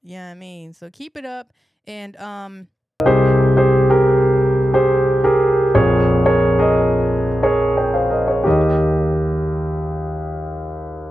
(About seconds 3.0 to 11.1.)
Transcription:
<<
  \new Staff \with { instrumentName = "Grand piano" } { \time 4/4 \key aes \major \tempo 4 = 89 << { <bes' ees''>16 r2. r8. | r2. <des'' g''>16 <c'' f''>16 <bes' ees''>16 <aes' des''>16~ | <aes' des''>16 r2. r8. | } \\ { <g' aes' c''>8 r16 <g' aes' c''>8 <g' aes' bes'>4 r16 <g' aes' c''>8 r16 <g' aes' bes'>8 r16 | <aes' bes' des''>8 r16 <aes' bes' des''>8 <aes' bes' ees''>4 r16 <aes' bes' des''>8 r4 | <g' bes' ees''>1 | } >> }
  \new Staff \with { instrumentName = "Grand piano" } { \clef bass \time 4/4 \key aes \major <c, c>1 | <bes,, f,>1 | ees,1 | }
>>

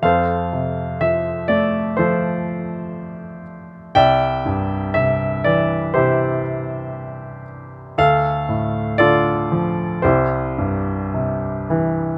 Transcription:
<<
  \new Staff \with { instrumentName = "Grand piano" } { \time 4/4 \key c \major \tempo 4 = 60 << { f''4 e''8 d''8 c''4. r8 | g''4 e''8 d''8 c''4. r8 | f''4 d''4 c''4. r8 | } \\ { <a' c''>2 <f' a'>2 | <d'' e''>2 <e' g'>2 | a'4 <f' a'>4 <e' g'>2 | } >> }
  \new Staff \with { instrumentName = "Grand piano" } { \clef bass \time 4/4 \key c \major f,8 c8 f8 a8 f2 | c,8 g,8 c8 e8 c2 | d,8 a,8 d8 f8 c,8 g,8 c8 e8 | }
>>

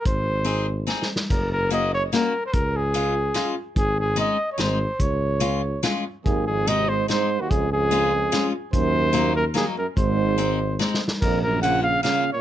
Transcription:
<<
  \new Staff \with { instrumentName = "Trumpet" } { \time 3/4 \key des \major \tempo 4 = 145 c''2 r4 | bes'8 bes'8 ees''8 des''8 bes'8. c''16 | bes'8 aes'2 r8 | aes'8 aes'8 \tuplet 3/2 { ees''4~ ees''16 des''16 } c''4 |
des''2 r4 | aes'8 aes'8 ees''8 c''8 c''8. ges'16 | aes'8 aes'2 r8 | c''4. bes'8 aes'8 bes'8 |
c''2 r4 | bes'8 bes'8 ges''8 f''8 f''8. des''16 | }
  \new Staff \with { instrumentName = "Steel-string acoustic guitar" } { \time 3/4 \key des \major r4 <c' ees' aes'>8 r8 <c' ees' aes'>8 r8 | r4 <bes des' ges'>8 r8 <bes des' ges'>8 r8 | r4 <aes des' f'>8 r8 <aes des' f'>8 r8 | r4 <aes des' ees'>8 r8 <aes c' ees'>8 r8 |
r4 <aes des' f'>8 r8 <aes des' f'>8 r8 | r4 <aes c' ees'>8 r8 <aes c' ees'>8 r8 | r4 <aes des' f'>8 r8 <aes des' f'>8 r8 | r4 <ges bes ees'>8 r8 <ges bes ees'>8 r8 |
r4 <aes c' ees'>8 r8 <aes c' ees'>8 r8 | r4 <bes des' f'>8 r8 <bes des' f'>8 r8 | }
  \new Staff \with { instrumentName = "Euphonium" } { \clef bass \time 3/4 \key des \major r2. | r2. | r2. | r2. |
r2. | ees,8 f,8 c8 aes,8 aes,8. ees,16 | f,8 f,2 r8 | ges,4. ges,8 ees,8 ges,8 |
aes,2 r4 | f,8 ges,8 des8 des8 des8. bes,16 | }
  \new Staff \with { instrumentName = "Tuba" } { \clef bass \time 3/4 \key des \major aes,,2. | ges,,2. | des,2. | aes,,2 aes,,4 |
des,2. | aes,,2. | des,2. | ees,2. |
aes,,2. | bes,,2. | }
  \new DrumStaff \with { instrumentName = "Drums" } \drummode { \time 3/4 <hh bd>4 hh4 \tuplet 3/2 { sn8 sn8 sn8 } | <cymc hh bd>4 hh4 <hh sn>4 | <hh bd>4 hh4 <hh sn>4 | <hh bd>4 hh4 <hh sn>4 |
<hh bd>4 hh4 <hh sn>4 | <hh bd>4 hh4 <hh sn>4 | <hh bd>4 hh4 <hh sn>4 | <hh bd>4 hh4 <hh sn>4 |
<hh bd>4 hh4 \tuplet 3/2 { sn8 sn8 sn8 } | <cymc hh bd>4 hh4 <hh sn>4 | }
>>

